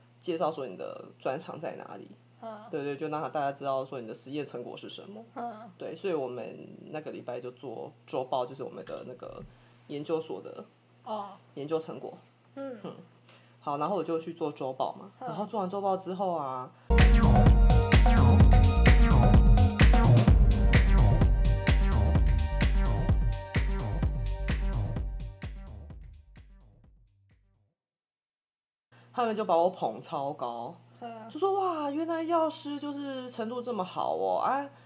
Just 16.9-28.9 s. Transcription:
Already playing: ambient pad G#3 A#4, string section A#4 F5 C#6
16.90 sub bass A#1
16.99 acid bass A#2, kick, clap, tambourine, cowbell
17.12 sub bass G#1, acid bass A#3, closed hi-hat
17.23 sub bass A#1, acid bass A#2, mid tom, open hi-hat, tambourine
17.35 sub bass F1, acid bass A#3, closed hi-hat, mid tom, tambourine, cowbell
17.40 string section D#6
17.46 acid bass A#2, kick, tambourine
17.69 sub bass A#1, mid tom, open hi-hat, tambourine, cowbell
17.82 closed hi-hat, tambourine
17.92 acid bass A#2, kick, clap, tambourine
18.06 acid bass A#3, closed hi-hat, tambourine, cowbell
18.17 sub bass F2, acid bass A#2, open hi-hat, tambourine
18.29 acid bass A#3, closed hi-hat, tambourine
18.39 acid bass A#2, kick, tambourine
18.52 clap, closed hi-hat, mid tom, tambourine, cowbell
18.64 open hi-hat, tambourine
18.76 sub bass A#1, closed hi-hat, tambourine
18.87 acid bass A#2, kick, clap, tambourine, cowbell
19.00 sub bass G#1, acid bass A#3, closed hi-hat, tambourine
19.10 sub bass A#1, acid bass A#2, mid tom, open hi-hat, tambourine
19.23 sub bass F1, acid bass A#3, closed hi-hat, mid tom, tambourine, cowbell
19.34 acid bass A#2, kick, tambourine
19.46 mid tom, tambourine
19.57 sub bass F2, open hi-hat, tambourine, cowbell
19.70 closed hi-hat, tambourine
19.81 sub bass A#1, acid bass A#2, kick, snare, clap, tambourine
19.93 acid bass A#3, snare, closed hi-hat, tambourine, cowbell
20.04 acid bass A#2, sub bass A#2, open hi-hat, mid tom, tambourine
20.16 acid bass A#3, snare, closed hi-hat, tambourine
20.28 acid bass G2, string section G4, kick, tambourine, impact
20.40 string section D5, mid tom, tambourine
20.46 string section G5
20.51 open hi-hat, tambourine
20.56 string section A#5
20.63 sub bass G1, tambourine
20.74 acid bass G2, kick, clap, tambourine
20.87 sub bass F1, acid bass G3
20.98 sub bass G1, acid bass G2, mid tom, open hi-hat, tambourine
21.09 sub bass D1, acid bass G3, mid tom, tambourine
21.21 acid bass G2, kick, tambourine
21.44 sub bass G1, mid tom, open hi-hat, tambourine
21.58 tambourine
21.68 acid bass G2, kick, clap, tambourine
21.81 acid bass G3, tambourine
21.92 sub bass D2, acid bass G2, open hi-hat, tambourine
22.04 acid bass G3, tambourine
22.15 acid bass G2, kick, tambourine
22.28 clap, mid tom, tambourine
22.38 open hi-hat, tambourine
22.51 sub bass G1, tambourine
22.62 acid bass G2, kick, clap, tambourine
22.75 sub bass F1, acid bass G3
22.85 sub bass G1, acid bass G2, open hi-hat, tambourine
22.98 sub bass D1, acid bass G3, mid tom, tambourine
23.09 acid bass G2, kick, tambourine
23.22 mid tom
23.32 open hi-hat, tambourine
23.45 tambourine
23.55 acid bass G2, kick, clap, tambourine
23.68 acid bass G3, tambourine
23.79 acid bass G2, open hi-hat, tambourine
23.92 sub bass G1, acid bass G3, tambourine
24.02 acid bass G2, kick, tambourine
24.15 mid tom, tambourine
24.26 open hi-hat, tambourine
24.39 sub bass G1, tambourine
24.49 acid bass G2, kick, clap, tambourine
24.62 sub bass F1, acid bass G3
24.73 sub bass G1, acid bass G2, mid tom, open hi-hat, tambourine
24.85 sub bass D1, acid bass G3, mid tom, tambourine
24.96 acid bass G2, kick, tambourine
25.20 sub bass G1, mid tom, open hi-hat, tambourine
25.32 tambourine
25.43 acid bass G2, kick, clap, tambourine
25.56 acid bass G3, tambourine
25.67 sub bass D2, acid bass G2, open hi-hat, tambourine
25.79 acid bass G3, tambourine
25.90 acid bass G2, kick, tambourine
26.02 clap, mid tom, tambourine
26.12 open hi-hat, tambourine
26.26 sub bass G1, tambourine
26.36 acid bass G2, kick, clap, tambourine
26.50 sub bass F1, acid bass G3
26.60 sub bass G1, acid bass G2, open hi-hat, tambourine
26.73 sub bass D1, acid bass G3, mid tom, tambourine
26.84 acid bass G2, kick, tambourine
26.96 mid tom
27.06 sub bass G2, open hi-hat, tambourine
27.20 tambourine
27.31 acid bass G2, kick, clap, tambourine
27.43 acid bass G3, tambourine
27.54 acid bass G2, open hi-hat, tambourine
27.67 acid bass G3, tambourine

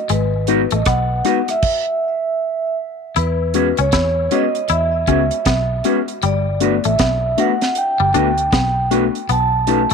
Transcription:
0.09 fingered electric bass G#1, clean electric guitar G#3, vibraphone B4, closed hi-hat
0.47 tine electric piano G#3 B3 D#4 F#4, clean electric guitar D#4 F#4 B4, closed hi-hat
0.71 fingered electric bass A1, clean electric guitar A3, vibraphone D#5, closed hi-hat
0.86 fingered electric bass B1, clean electric guitar B3, vibraphone F#5, kick, cross-stick, closed hi-hat
1.25 tine electric piano G#3 B3 D#4 F#4, clean electric guitar D#4 F#4 B4, cross-stick, closed hi-hat
1.48 vibraphone E5, cross-stick, closed hi-hat
1.62 kick, crash
3.16 fingered electric bass E2, clean electric guitar E4, vibraphone B4, closed hi-hat
3.54 tine electric piano G#3 B3 C#4 F#4, clean electric guitar C#4 G#4 B4, closed hi-hat
3.77 fingered electric bass C#2, clean electric guitar C#4, vibraphone C#5, closed hi-hat
3.92 fingered electric bass E2, clean electric guitar E4, kick, snare, closed hi-hat
4.31 tine electric piano G#3 B3 C#4 F#4, clean electric guitar C#4 G#4 B4, vibraphone D#5, closed hi-hat
4.55 closed hi-hat
4.68 fingered electric bass E2, clean electric guitar E4, vibraphone E5, closed hi-hat
5.07 fingered electric bass C#2, tine electric piano G#3 B3 C#4 F#4, clean electric guitar C#4 G#4 B4, kick, closed hi-hat
5.31 closed hi-hat
5.45 fingered electric bass B1, clean electric guitar B3, kick, snare, closed hi-hat
5.84 tine electric piano G#3 B3 C#4 F#4, clean electric guitar C#4 G#4 B4, closed hi-hat
6.08 tine electric piano C#4 F#4, closed hi-hat
6.22 fingered electric bass G1, clean electric guitar G3, vibraphone D5, closed hi-hat
6.60 tine electric piano A3 B3 D4 F#4, clean electric guitar D4 F#4 B4, closed hi-hat
6.84 fingered electric bass A1, clean electric guitar A3, vibraphone E5, closed hi-hat
6.99 fingered electric bass B1, clean electric guitar B3, kick, snare, closed hi-hat
7.37 tine electric piano A3 B3 D4 F#4, clean electric guitar D4 F#4 B4, vibraphone F#5, closed hi-hat
7.61 snare, closed hi-hat
7.75 vibraphone G5, closed hi-hat
8.00 fingered electric bass G1, clean electric guitar G3
8.14 fingered electric bass D2, tine electric piano A3 B3 D4 F#4, clean electric guitar D4 F#4 B4, closed hi-hat
8.38 closed hi-hat
8.52 fingered electric bass B1, clean electric guitar B3, kick, snare, closed hi-hat
8.91 tine electric piano A3 B3 D4 F#4, clean electric guitar D4 F#4 B4, closed hi-hat
9.15 closed hi-hat
9.29 fingered electric bass B1, clean electric guitar B3, vibraphone A5, closed hi-hat
9.67 tine electric piano A3 C#4 D#4 F#4, clean electric guitar D#4 A4 B4, closed hi-hat
9.90 closed hi-hat

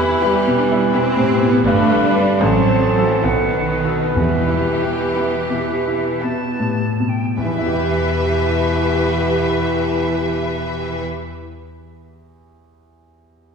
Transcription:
Already playing: grand piano E2 E4, bassoon E3, viola section E4, french horn section G4 B4, clarinet G4, cor anglais B4, flute B5
0.00 grand piano B4
0.22 cello section G3, grand piano G3, violin section G4 B4 E5, french horn section G4 B4, viola section G4
0.47 grand piano B2
0.59 viola section D4
0.72 grand piano E4
0.94 grand piano B2, cello section C4, viola section E4, violin section G4 B4 E5
1.17 grand piano A2
1.42 grand piano B2
1.48 cello section B3
1.64 double bass section G1, grand piano G2, bassoon D3, cello section A3, viola section D4, french horn section G4 B4, violin section G4 B4 D5, cor anglais B4, flute B5
1.90 grand piano G3
2.03 cello section G3
2.15 grand piano D4 B4
2.40 grand piano A1, double bass section A1, bassoon A2, cello section F#3, viola section C4, french horn section A4 C5, clarinet A4, cor anglais C5, violin section C5 F#5, flute A5
2.68 grand piano C4
2.96 grand piano F#4 A4
3.03 cello section E3
3.23 grand piano B1, double bass section B1, bassoon B2, cello section D#3, viola section B3, violin section A4 B4 F#5, french horn section A4 B4, cor anglais B4, flute F#5
3.54 grand piano B3
3.71 viola section D#4
3.85 grand piano F#4 A4
4.16 grand piano E2, timpani E2, double bass section E2, cello section E3, french horn section G4 B4, clarinet G4, viola section G4, flute E5
4.47 grand piano E4
4.82 grand piano G4
5.15 grand piano B3, violin section G4 B4 E5, flute E5
5.50 grand piano B2
5.87 grand piano E4
6.22 grand piano B2, violin section G4 B4 E5, flute A5
6.60 grand piano A2
7.00 grand piano B2
7.09 flute G5
7.37 grand piano E2, timpani E2, double bass section E2, bassoon B2, cello section E3, french horn section E4 G4, clarinet G4, viola section G4, violin section B4 E5, cor anglais B4, flute E5
7.45 grand piano E3
7.52 grand piano B3
7.58 grand piano E4
7.66 grand piano G4
7.73 grand piano E5

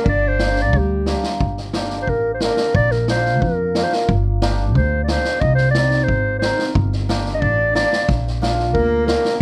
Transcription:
0.03 upright bass G1, cello D4, kick
0.09 clarinet D5
0.28 clarinet C5
0.39 hammered dulcimer A#3 D4 G4, snare
0.54 cello D4, snare
0.62 clarinet D5
0.70 upright bass D2, cello G3, kick
0.78 clarinet G4
1.06 hammered dulcimer A#3 D4 G4, snare
1.24 snare
1.41 upright bass G1, kick
1.57 snare
1.73 hammered dulcimer A#3 D4 G4, snare
1.90 snare
2.02 clarinet C5
2.07 upright bass A1, clarinet A#4, kick
2.35 clarinet C5
2.40 hammered dulcimer A#3 D4 G4, clarinet A#4, snare
2.57 snare
2.75 upright bass A#1, clarinet D5, kick
2.91 clarinet A#4, snare
3.08 hammered dulcimer A#3 D4 F4, clarinet C5, snare
3.25 snare
3.42 upright bass F2, clarinet A#4, kick
3.75 hammered dulcimer A#3 D4 F4, clarinet A#4, snare
3.84 clarinet C5
3.92 clarinet A#4, snare
4.09 upright bass G1, kick
4.42 hammered dulcimer A#3 D4 G4, snare
4.75 upright bass D2, clarinet C5, kick
5.04 clarinet D5
5.08 hammered dulcimer A#3 D4 G4, clarinet C5, snare
5.24 snare
5.41 upright bass C2, clarinet D#5, kick
5.55 clarinet C5, snare
5.71 clarinet D5, snare
5.76 hammered dulcimer C4 D#4 G4
5.91 snare
6.04 clarinet C5
6.08 upright bass G#1, kick
6.39 clarinet C5, snare
6.44 hammered dulcimer C4 D#4 A#4
6.59 snare
6.75 upright bass G1, kick
6.92 snare
7.09 hammered dulcimer A#3 D4 G4, snare
7.26 snare
7.34 clarinet D#5
7.38 upright bass A1, cello D4, clarinet D5, kick
7.74 hammered dulcimer A#3 D4 G4, cello D4, clarinet D5, snare
7.93 snare
8.09 upright bass A#1, kick, snare
8.27 snare
8.42 hammered dulcimer A#3 D4 F4, snare
8.59 snare
8.74 upright bass D2, cello A#3, clarinet A#4, kick
9.07 hammered dulcimer A#3 D4 G4, clarinet A#4, snare
9.25 snare

